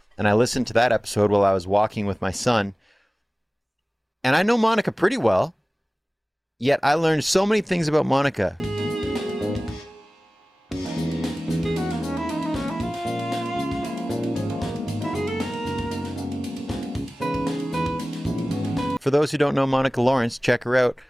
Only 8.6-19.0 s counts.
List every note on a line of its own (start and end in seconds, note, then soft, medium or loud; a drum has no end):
8.60 8.86 G#1 medium
8.60 10.16 G#4 medium
8.60 kick loud
8.64 hi-hat pedal medium
8.64 ride medium
8.77 9.13 F#3 medium
8.77 9.13 G#3 medium
8.77 9.13 A#3 medium
8.77 9.13 B3 medium
8.77 9.13 D#4 medium
8.77 snare soft
8.77 ride medium
8.90 muted fretless electric bass stroke soft
8.90 hi-hat pedal medium
9.03 9.14 F#2 medium
9.03 kick medium
9.03 snare soft
9.03 ride medium
9.15 9.40 F#3 medium
9.15 9.40 G#3 medium
9.15 9.40 A#3 medium
9.15 9.40 B3 medium
9.15 9.40 F#4 medium
9.15 snare loud
9.15 hi-hat pedal medium
9.15 ride medium
9.28 muted fretless electric bass stroke soft
9.28 ride medium
9.41 9.53 G#2 medium
9.41 9.68 F#3 medium
9.41 9.68 G#3 medium
9.41 9.68 A#3 medium
9.41 9.68 B3 medium
9.41 9.68 D#4 medium
9.41 hi-hat pedal medium
9.55 kick medium
9.55 ride medium
9.68 kick loud
9.68 crash medium
10.71 10.83 F#2 medium
10.71 kick medium
10.71 crash loud
10.84 11.69 E3 medium
10.84 11.69 G#3 medium
10.84 11.68 A#3 medium
10.84 11.69 C#4 medium
10.84 11.69 D#4 loud
10.84 snare soft
10.84 ride medium
10.97 11.31 E2 medium
10.97 hi-hat pedal medium
11.11 ride medium
11.24 snare loud
11.24 hi-hat pedal medium
11.24 ride medium
11.36 muted fretless electric bass stroke soft
11.36 ride medium
11.48 12.27 E2 medium
11.48 snare soft
11.48 hi-hat pedal medium
11.63 11.78 G#4 medium
11.63 kick medium
11.63 snare soft
11.63 ride medium
11.76 12.00 E3 medium
11.76 12.00 G#3 medium
11.76 12.00 A#3 medium
11.76 12.00 C#4 medium
11.76 12.00 D#4 medium
11.76 11.94 F#4 medium
11.76 hi-hat pedal medium
11.76 ride medium
11.90 12.04 A#3 medium
11.90 snare soft
11.90 ride medium
12.02 12.50 E3 medium
12.02 12.50 G#3 medium
12.02 12.50 A#3 medium
12.02 12.50 C#4 medium
12.02 12.19 C#4 medium
12.02 12.50 D#4 medium
12.02 hi-hat pedal medium
12.17 12.32 E4 medium
12.17 ride soft
12.29 12.40 D#4 medium
12.29 hi-hat pedal medium
12.29 ride medium
12.39 12.48 E4 medium
12.39 muted fretless electric bass stroke soft
12.39 ride medium
12.46 12.56 D#4 medium
12.53 12.65 B1 medium
12.53 12.79 E3 medium
12.53 12.80 G#3 medium
12.53 12.79 A#3 medium
12.53 12.80 C#4 medium
12.53 12.71 C#4 medium
12.53 12.80 E4 medium
12.53 kick medium
12.53 snare medium
12.53 hi-hat pedal medium
12.68 12.84 E4 medium
12.68 ride medium
12.80 12.91 A#1 medium
12.80 14.37 F4 medium
12.80 kick loud
12.80 hi-hat pedal medium
12.80 ride medium
12.93 muted fretless electric bass stroke soft
12.93 snare soft
12.93 ride medium
13.05 13.50 A#2 medium
13.05 13.78 F3 medium
13.05 13.77 G#3 medium
13.05 13.78 A#3 medium
13.05 13.78 C#4 medium
13.05 13.78 F4 medium
13.05 hi-hat pedal medium
13.19 ride medium
13.32 snare loud
13.32 hi-hat pedal medium
13.32 ride medium
13.45 ride medium
13.56 13.79 C#2 medium
13.56 hi-hat pedal medium
13.71 kick medium
13.71 snare soft
13.71 ride medium
13.82 14.07 F3 medium
13.82 14.07 G#3 medium
13.82 14.07 A#3 medium
13.82 14.07 C#4 medium
13.82 14.07 E4 loud
13.82 hi-hat pedal medium
13.82 ride medium
13.97 ride medium
14.09 14.32 A#2 medium
14.09 14.33 F3 medium
14.09 14.33 G#3 medium
14.09 14.34 A#3 medium
14.09 14.33 C#4 medium
14.09 14.33 D#4 medium
14.09 hi-hat pedal medium
14.23 ride medium
14.35 14.47 G#1 medium
14.35 14.48 F3 medium
14.35 14.48 G#3 medium
14.35 14.48 A#3 medium
14.35 14.48 C#4 medium
14.35 14.48 G#4 medium
14.35 14.60 G#5 medium
14.35 hi-hat pedal medium
14.35 ride medium
14.49 14.62 F3 medium
14.49 14.60 G#3 medium
14.49 14.60 A#3 medium
14.49 14.62 C#4 medium
14.49 14.62 F4 medium
14.49 muted fretless electric bass stroke soft
14.49 ride medium
14.62 14.73 G#1 medium
14.62 14.98 F#3 medium
14.62 14.98 G#3 medium
14.62 14.98 A#3 medium
14.62 14.98 B3 medium
14.62 14.98 D#4 medium
14.62 14.86 D#5 medium
14.62 kick medium
14.62 snare medium
14.62 hi-hat pedal medium
14.75 muted fretless electric bass stroke soft
14.75 ride medium
14.87 14.98 G#1 medium
14.87 hi-hat pedal medium
14.87 ride medium
15.01 15.84 F#3 medium
15.01 15.85 G#3 medium
15.01 15.85 A#3 medium
15.01 15.85 B3 medium
15.01 15.84 D#4 medium
15.01 15.16 E4 medium
15.01 ride medium
15.13 15.47 F#1 medium
15.13 15.30 G#4 medium
15.13 hi-hat pedal medium
15.27 15.43 A4 medium
15.27 ride medium
15.40 16.18 A#4 medium
15.40 snare loud
15.40 hi-hat pedal medium
15.40 ride medium
15.53 muted fretless electric bass stroke soft
15.53 ride medium
15.65 16.43 F#1 medium
15.65 snare soft
15.65 hi-hat pedal medium
15.78 kick medium
15.78 snare soft
15.78 ride medium
15.90 16.15 F#3 medium
15.90 16.15 G#3 medium
15.90 16.15 A#3 medium
15.90 16.15 B3 medium
15.90 16.15 D#4 medium
15.90 hi-hat pedal medium
15.90 ride medium
16.05 snare soft
16.05 ride medium
16.16 16.64 F#3 medium
16.16 16.65 G#3 medium
16.16 16.65 A#3 medium
16.16 16.65 B3 medium
16.16 16.65 C#4 medium
16.16 hi-hat pedal medium
16.32 ride soft
16.44 hi-hat pedal medium
16.44 ride medium
16.56 muted fretless electric bass stroke soft
16.56 ride medium
16.68 16.81 C2 medium
16.68 16.95 F#3 medium
16.68 16.95 G#3 medium
16.68 16.95 A#3 medium
16.68 16.95 B3 medium
16.68 16.95 C#4 medium
16.68 kick medium
16.68 snare loud
16.68 hi-hat pedal medium
16.83 ride medium
16.95 17.07 C#2 loud
16.95 kick loud
16.95 hi-hat pedal medium
16.95 ride medium
17.08 ride medium
17.20 17.65 C#3 medium
17.20 17.93 E3 medium
17.20 17.93 G#3 medium
17.20 17.92 B3 medium
17.20 17.93 C#4 medium
17.20 17.93 D#4 medium
17.20 17.51 B4 medium
17.20 hi-hat pedal medium
17.34 kick medium
17.34 ride medium
17.47 17.74 G#4 medium
17.47 snare loud
17.47 hi-hat pedal medium
17.47 ride medium
17.60 ride medium
17.72 17.95 E2 medium
17.72 17.98 B4 medium
17.72 snare soft
17.72 hi-hat pedal medium
17.86 kick medium
17.86 ride medium
17.98 18.23 E3 medium
17.98 18.23 G#3 medium
17.98 18.23 B3 medium
17.98 18.23 C#4 medium
17.98 18.23 D#4 medium
17.98 hi-hat pedal medium
17.98 ride medium
18.13 snare soft
18.13 ride medium
18.25 18.48 A#1 medium
18.25 18.50 E3 medium
18.25 18.49 G#3 medium
18.25 18.49 B3 medium
18.25 18.49 C#4 medium
18.25 18.50 E4 medium
18.25 kick medium
18.25 hi-hat pedal medium
18.38 ride soft
18.50 18.74 G#1 medium
18.50 18.62 E3 medium
18.50 18.63 G#3 medium
18.50 18.63 B3 medium
18.50 18.63 C#4 medium
18.50 18.63 F#4 medium
18.50 hi-hat pedal medium
18.50 ride medium
18.64 18.97 E3 medium
18.64 18.97 G#3 medium
18.64 18.97 B3 medium
18.64 18.97 C#4 medium
18.64 18.97 E4 medium
18.64 ride medium
18.76 18.97 F#1 medium
18.76 18.97 B4 medium
18.76 kick medium
18.76 snare loud
18.76 hi-hat pedal medium
18.90 ride medium